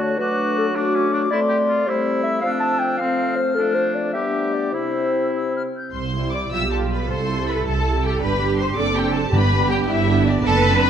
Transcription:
0.00 0.18 D3 medium
0.00 0.16 A3 medium
0.00 0.17 F#4 medium
0.00 0.19 F#4 medium
0.00 0.20 C#5 medium
0.00 0.18 A5 soft
0.18 1.30 F#3 medium
0.18 0.73 A3 medium
0.18 0.73 D4 medium
0.18 0.77 F#4 medium
0.18 0.56 B4 medium
0.18 0.75 D6 medium
0.58 0.66 A4 medium
0.74 1.29 A3 medium
0.74 1.30 D4 medium
0.74 0.96 D4 medium
0.74 1.30 F#4 medium
0.74 1.31 D6 soft
0.95 1.12 C#4 medium
1.13 1.21 D4 medium
1.30 1.85 A3 medium
1.30 1.89 A3 medium
1.30 1.86 C4 soft
1.30 1.40 E4 medium
1.30 1.89 D5 medium
1.30 1.90 C6 soft
1.49 1.57 G4 medium
1.68 1.90 F4 medium
1.87 2.43 G3 medium
1.87 2.41 A3 medium
1.87 2.41 C4 medium
1.87 2.44 E4 medium
1.87 2.23 C5 medium
1.87 3.00 E6 medium
2.23 2.41 E5 medium
2.41 3.40 F3 medium
2.41 2.98 A3 medium
2.41 2.98 C4 soft
2.41 2.99 D4 medium
2.41 2.50 F5 medium
2.60 2.81 A5 medium
2.79 2.97 G5 medium
2.97 3.56 A3 medium
2.97 3.56 C4 medium
2.97 3.36 C4 medium
2.97 3.37 F5 medium
2.97 3.90 F6 soft
3.36 3.56 C5 medium
3.55 4.16 F3 medium
3.55 4.15 A3 medium
3.55 4.13 D4 soft
3.55 4.12 D4 medium
3.55 3.76 A4 medium
3.75 3.97 C5 medium
3.95 4.12 D5 medium
4.13 4.76 G3 medium
4.13 4.74 B3 soft
4.13 4.73 D4 medium
4.13 4.73 G4 medium
4.13 4.55 E5 medium
4.13 4.76 D6 soft
4.54 4.72 D5 medium
4.72 5.75 C3 soft
4.72 5.72 C4 soft
4.72 5.74 E4 medium
4.72 5.63 E4 medium
4.72 5.72 C5 medium
4.72 5.31 E6 soft
5.35 5.54 E6 medium
5.56 5.62 F6 medium
5.77 5.95 G6 medium
5.94 6.45 C2 medium
5.94 6.30 C5 medium
5.94 6.30 C6 medium
6.14 6.51 G3 soft
6.14 6.51 E4 soft
6.32 6.52 D5 medium
6.32 6.52 D6 medium
6.52 7.02 B1 medium
6.52 6.70 G3 soft
6.52 6.69 F4 medium
6.52 7.05 G4 medium
6.52 6.60 E5 medium
6.52 6.71 E6 medium
6.70 7.08 G3 soft
6.70 7.08 F4 medium
6.70 6.79 A4 medium
6.70 6.79 A5 medium
6.91 7.09 B4 medium
6.91 7.09 B5 medium
7.08 7.59 C2 medium
7.08 8.21 A4 medium
7.08 7.46 C5 medium
7.08 7.47 C6 medium
7.27 7.83 G3 medium
7.27 7.83 E4 medium
7.48 7.66 B4 medium
7.48 7.66 B5 medium
7.65 8.14 C2 medium
7.65 8.02 A4 medium
7.65 8.03 A5 medium
7.84 8.20 G3 medium
7.84 8.21 E4 soft
8.03 8.21 G4 medium
8.03 8.21 G5 medium
8.20 8.70 G1 medium
8.20 8.39 G3 medium
8.20 8.39 D4 medium
8.20 8.76 G4 medium
8.20 8.58 B4 medium
8.20 8.57 B5 medium
8.40 8.76 G3 medium
8.40 8.75 D4 medium
8.57 8.67 C5 medium
8.57 8.76 C6 medium
8.75 9.26 F#1 medium
8.75 8.95 C4 medium
8.75 8.95 D4 medium
8.75 9.32 A4 medium
8.75 8.96 D5 medium
8.75 8.95 D6 loud
8.95 9.32 C4 medium
8.95 9.32 D4 medium
8.95 9.14 G4 medium
8.95 9.14 G5 loud
9.14 9.32 A4 medium
9.14 9.32 A5 medium
9.32 9.81 G1 medium
9.32 9.84 G2 medium
9.32 9.49 B3 medium
9.32 9.50 D4 medium
9.32 10.42 G4 medium
9.32 9.69 B4 medium
9.32 9.70 B5 loud
9.51 10.05 B3 medium
9.51 10.06 D4 medium
9.70 9.88 G4 medium
9.70 9.78 G5 medium
9.87 10.37 G1 medium
9.87 10.25 E4 medium
9.87 10.25 E5 loud
10.07 10.44 B3 medium
10.07 10.44 D4 medium
10.25 10.33 D4 medium
10.25 10.45 D5 medium
10.44 10.90 F#1 medium
10.44 10.81 A4 loud
10.44 10.90 B4 loud
10.44 10.82 A5 loud
10.63 10.90 C4 medium
10.63 10.90 D4 medium
10.81 10.90 B4 loud
10.81 10.90 B5 loud

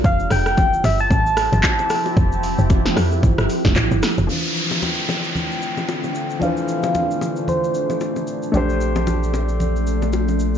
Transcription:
0.04 0.29 F1 loud
0.04 4.25 F3 medium
0.04 4.25 C4 medium
0.04 4.25 E4 medium
0.04 4.25 G4 medium
0.04 0.33 F5 loud
0.04 kick loud
0.04 low conga medium
0.04 shaker medium
0.20 shaker medium
0.30 0.80 F1 loud
0.30 0.87 G5 loud
0.30 cross-stick medium
0.30 open hi-hat medium
0.30 shaker loud
0.46 cross-stick medium
0.46 shaker medium
0.57 kick loud
0.57 high bongo medium
0.57 low conga medium
0.57 shaker medium
0.73 shaker medium
0.84 1.09 G1 loud
0.84 1.02 E5 loud
0.84 open hi-hat medium
0.84 low bongo medium
0.84 shaker loud
0.99 3.77 A5 loud
0.99 shaker medium
1.11 1.50 A1 loud
1.11 kick loud
1.11 low conga medium
1.11 shaker medium
1.26 shaker medium
1.37 cross-stick loud
1.37 open hi-hat medium
1.37 shaker loud
1.52 1.63 G1 medium
1.52 low bongo medium
1.52 shaker soft
1.63 kick medium
1.63 clap medium
1.63 high bongo medium
1.63 shaker medium
1.79 low bongo soft
1.79 shaker medium
1.90 cross-stick medium
1.90 open hi-hat medium
1.90 shaker medium
2.05 high bongo medium
2.05 shaker medium
2.17 2.56 F1 loud
2.17 kick loud
2.17 low conga medium
2.17 shaker medium
2.32 shaker medium
2.43 open hi-hat medium
2.43 shaker loud
2.58 2.94 F1 loud
2.58 shaker medium
2.70 kick loud
2.70 high bongo medium
2.70 low conga medium
2.70 shaker medium
2.86 snare medium
2.86 shaker medium
2.96 3.21 F2 loud
2.96 cross-stick loud
2.96 open hi-hat medium
2.96 low bongo medium
2.96 shaker loud
3.12 shaker medium
3.23 3.37 G1 loud
3.23 kick loud
3.23 low conga medium
3.23 shaker medium
3.38 3.49 G1 medium
3.38 cross-stick loud
3.38 shaker soft
3.50 open hi-hat medium
3.50 shaker loud
3.65 3.75 F1 medium
3.65 kick loud
3.65 snare medium
3.65 low bongo medium
3.65 shaker medium
3.76 3.90 A1 loud
3.76 kick medium
3.76 clap medium
3.76 high bongo medium
3.76 shaker medium
3.91 4.02 G1 medium
3.91 low bongo soft
3.91 shaker medium
4.03 cross-stick medium
4.03 snare medium
4.03 open hi-hat medium
4.03 shaker medium
4.18 4.28 F1 medium
4.18 high bongo medium
4.18 shaker medium
4.27 8.50 D3 medium
4.27 6.38 E3 medium
4.27 6.36 F3 medium
4.27 10.57 A3 medium
4.27 8.50 C4 medium
4.27 6.37 D4 medium
4.27 6.39 D4 medium
4.27 8.50 F5 medium
4.27 4.79 F5 loud
4.27 downlifter medium
4.27 low conga medium
4.27 shaker medium
4.32 6.39 C5 medium
4.45 shaker medium
4.56 shaker medium
4.71 low bongo medium
4.71 shaker medium
4.82 6.38 G5 loud
4.82 high bongo medium
4.82 low conga medium
4.82 shaker medium
4.98 shaker medium
5.09 low bongo medium
5.09 shaker medium
5.24 shaker medium
5.35 low conga medium
5.35 shaker medium
5.51 shaker soft
5.62 shaker medium
5.77 low bongo medium
5.77 shaker soft
5.88 high bongo medium
5.88 shaker medium
6.04 low bongo soft
6.04 shaker soft
6.15 shaker medium
6.30 shaker medium
6.39 8.51 E3 medium
6.39 8.49 F3 medium
6.39 8.50 D4 medium
6.39 10.57 D4 medium
6.39 7.50 F5 loud
6.39 low conga medium
6.39 shaker medium
6.45 8.52 C5 medium
6.57 shaker medium
6.68 shaker medium
6.83 low bongo medium
6.83 shaker medium
6.95 high bongo medium
6.95 low conga medium
6.95 shaker medium
7.11 shaker medium
7.21 low bongo medium
7.21 shaker loud
7.36 shaker soft
7.48 8.28 C5 medium
7.48 low conga medium
7.48 shaker medium
7.64 shaker soft
7.74 shaker medium
7.90 low bongo medium
7.90 shaker soft
8.00 high bongo medium
8.00 shaker medium
8.16 low bongo soft
8.16 shaker soft
8.27 shaker medium
8.43 shaker medium
8.52 10.57 A#1 medium
8.52 10.57 A#2 medium
8.52 10.57 A3 medium
8.52 10.57 D4 medium
8.52 10.57 G4 medium
8.52 low conga medium
8.52 shaker medium
8.57 10.57 C5 medium
8.69 shaker medium
8.81 shaker medium
8.96 low bongo medium
8.96 shaker medium
9.07 high bongo medium
9.07 low conga medium
9.07 shaker medium
9.23 shaker medium
9.34 low bongo medium
9.34 shaker loud
9.49 shaker medium
9.60 low conga medium
9.60 shaker medium
9.76 shaker soft
9.87 shaker medium
10.02 low bongo medium
10.02 shaker soft
10.13 high bongo medium
10.13 shaker medium
10.28 low bongo soft
10.28 shaker soft
10.40 shaker medium

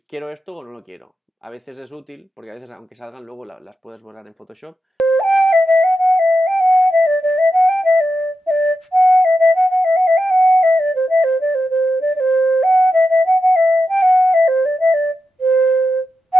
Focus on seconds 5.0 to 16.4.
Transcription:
5.00 5.21 C5 medium
5.20 5.54 G5 medium
5.20 5.24 A5 medium
5.52 5.66 E5 medium
5.67 5.85 E5 medium
5.83 5.97 F#5 medium
5.98 6.14 F#5 medium
6.14 6.20 F#5 medium
6.19 6.48 E5 medium
6.47 6.61 G5 medium
6.60 6.91 F#5 medium
6.92 7.08 E5 medium
7.06 7.22 D5 medium
7.22 7.40 D5 medium
7.38 7.52 E5 medium
7.53 7.70 F#5 medium
7.68 7.84 G5 medium
7.84 8.02 E5 medium
8.00 8.31 D5 medium
8.46 8.72 D5 medium
8.46 8.51 E5 medium
8.92 9.26 F#5 medium
9.24 9.38 E5 medium
9.39 9.54 E5 medium
9.55 9.69 F#5 medium
9.70 9.86 F#5 medium
9.84 9.98 E5 medium
9.96 10.08 F#5 medium
10.07 10.19 E5 medium
10.17 10.32 G5 medium
10.30 10.64 F#5 medium
10.63 10.80 E5 medium
10.79 10.95 D5 medium
10.95 11.08 C5 medium
11.09 11.25 E5 medium
11.23 11.40 C5 medium
11.40 11.56 D5 medium
11.54 11.69 C5 medium
11.70 11.99 C5 medium
12.01 12.15 D5 medium
12.15 12.21 D5 medium
12.20 12.64 C5 medium
12.63 12.92 F#5 medium
12.93 13.07 E5 medium
13.09 13.25 E5 medium
13.26 13.40 F#5 medium
13.41 13.57 F#5 medium
13.56 13.87 E5 medium
13.88 14.03 G5 medium
14.02 14.35 F#5 medium
14.33 14.49 E5 medium
14.48 14.67 C5 medium
14.65 14.79 D5 medium
14.79 14.95 E5 medium
14.93 15.11 D5 medium
15.40 16.00 C5 medium
16.33 16.39 F#5 loud

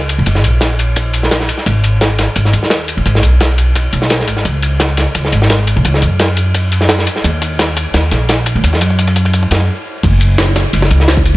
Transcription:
0.00 0.20 C#2 medium
0.09 closed hi-hat medium
0.09 ride medium
0.19 0.26 F#1 medium
0.19 ride soft
0.26 0.44 F#1 medium
0.26 kick medium
0.26 closed hi-hat medium
0.26 ride medium
0.35 snare soft
0.44 1.48 A#1 medium
0.44 closed hi-hat loud
0.44 ride medium
0.61 kick medium
0.61 snare loud
0.61 closed hi-hat medium
0.61 ride medium
0.79 closed hi-hat medium
0.79 ride medium
0.96 kick medium
0.96 closed hi-hat medium
0.96 ride medium
1.13 closed hi-hat medium
1.13 ride medium
1.23 snare medium
1.31 kick loud
1.31 snare loud
1.31 closed hi-hat medium
1.31 ride medium
1.40 snare medium
1.49 closed hi-hat medium
1.49 ride medium
1.58 snare soft
1.66 2.26 G#1 medium
1.66 kick medium
1.66 closed hi-hat medium
1.66 ride medium
1.84 closed hi-hat medium
1.84 ride medium
2.01 kick loud
2.01 snare loud
2.01 closed hi-hat medium
2.01 ride medium
2.19 snare soft
2.19 closed hi-hat medium
2.19 ride medium
2.36 2.52 G#1 medium
2.36 kick medium
2.36 closed hi-hat medium
2.36 ride medium
2.45 snare soft
2.53 2.99 D#2 medium
2.53 closed hi-hat medium
2.53 ride medium
2.63 snare medium
2.70 kick medium
2.70 snare loud
2.70 closed hi-hat medium
2.70 ride medium
2.88 closed hi-hat medium
2.88 ride medium
2.97 3.05 G#1 medium
2.97 ride soft
3.06 3.23 G#1 medium
3.06 kick medium
3.06 closed hi-hat medium
3.06 ride medium
3.15 snare medium
3.23 3.92 B1 medium
3.23 closed hi-hat medium
3.23 ride medium
3.41 kick loud
3.41 snare loud
3.41 closed hi-hat medium
3.41 ride medium
3.58 closed hi-hat medium
3.58 ride medium
3.76 kick loud
3.76 closed hi-hat medium
3.76 ride medium
3.93 4.28 B1 medium
3.93 closed hi-hat medium
3.93 ride medium
4.02 snare medium
4.10 kick medium
4.10 snare loud
4.10 closed hi-hat medium
4.10 ride medium
4.20 snare medium
4.28 4.44 G#1 medium
4.28 closed hi-hat medium
4.28 ride medium
4.37 snare soft
4.45 5.05 C#2 medium
4.45 kick loud
4.45 closed hi-hat medium
4.45 ride medium
4.63 closed hi-hat medium
4.63 ride medium
4.80 kick loud
4.80 snare loud
4.80 closed hi-hat medium
4.80 ride medium
4.97 snare medium
4.97 closed hi-hat medium
4.97 ride medium
5.15 5.31 C#2 medium
5.15 kick loud
5.15 closed hi-hat medium
5.15 ride medium
5.25 snare soft
5.32 5.78 G#1 medium
5.32 closed hi-hat medium
5.32 ride medium
5.42 snare medium
5.50 kick loud
5.50 snare loud
5.50 closed hi-hat medium
5.50 ride medium
5.67 closed hi-hat medium
5.67 ride medium
5.76 5.84 C#2 medium
5.76 ride soft
5.85 6.04 C#2 loud
5.85 kick loud
5.85 closed hi-hat medium
5.85 ride medium
5.94 snare medium
6.02 7.06 F#2 medium
6.02 closed hi-hat medium
6.02 ride medium
6.19 kick loud
6.19 snare loud
6.19 closed hi-hat medium
6.19 ride medium
6.37 closed hi-hat medium
6.37 ride medium
6.54 kick loud
6.54 closed hi-hat medium
6.54 ride medium
6.72 closed hi-hat medium
6.72 ride medium
6.81 snare medium
6.89 kick loud
6.89 snare loud
6.89 closed hi-hat medium
6.89 ride medium
6.99 snare medium
7.07 closed hi-hat medium
7.07 ride medium
7.16 snare soft
7.24 7.84 D#2 medium
7.24 kick loud
7.24 closed hi-hat medium
7.24 ride medium
7.42 kick loud
7.42 closed hi-hat loud
7.42 ride medium
7.59 kick loud
7.59 snare loud
7.59 closed hi-hat medium
7.59 ride medium
7.77 kick loud
7.77 closed hi-hat loud
7.77 ride medium
7.94 8.10 D#2 medium
7.94 kick loud
7.94 snare loud
7.94 closed hi-hat medium
7.94 ride medium
8.11 8.57 A#1 medium
8.11 kick loud
8.11 snare soft
8.11 closed hi-hat medium
8.11 ride medium
8.29 kick loud
8.29 snare loud
8.29 closed hi-hat medium
8.29 ride medium
8.46 kick loud
8.46 closed hi-hat loud
8.46 ride medium
8.55 8.63 D#2 loud
8.55 ride soft
8.64 8.81 D#2 loud
8.64 kick loud
8.64 closed hi-hat medium
8.64 ride medium
8.73 kick medium
8.73 snare medium
8.81 9.51 F#2 medium
8.81 kick loud
8.81 closed hi-hat loud
8.81 ride medium
8.90 kick medium
8.99 kick loud
8.99 closed hi-hat medium
8.99 ride medium
9.07 kick medium
9.07 ride medium
9.16 kick loud
9.16 closed hi-hat loud
9.25 kick medium
9.25 ride medium
9.33 kick loud
9.33 closed hi-hat medium
9.33 ride medium
9.43 kick medium
9.51 9.69 F#2 loud
9.51 kick loud
9.51 snare loud
9.51 closed hi-hat loud
9.51 ride medium
9.60 kick medium
10.03 10.63 F#1 loud
10.03 kick loud
10.03 closed hi-hat medium
10.03 crash loud
10.03 ride medium
10.21 closed hi-hat loud
10.21 ride medium
10.38 snare loud
10.38 closed hi-hat medium
10.38 ride medium
10.56 snare soft
10.56 closed hi-hat loud
10.56 ride medium
10.73 10.89 F#1 medium
10.73 closed hi-hat medium
10.73 ride medium
10.82 snare soft
10.91 11.36 C#2 medium
10.91 closed hi-hat loud
10.91 ride medium
11.00 snare medium
11.08 snare loud
11.08 closed hi-hat medium
11.08 ride medium
11.17 kick loud
11.26 closed hi-hat loud
11.26 ride medium

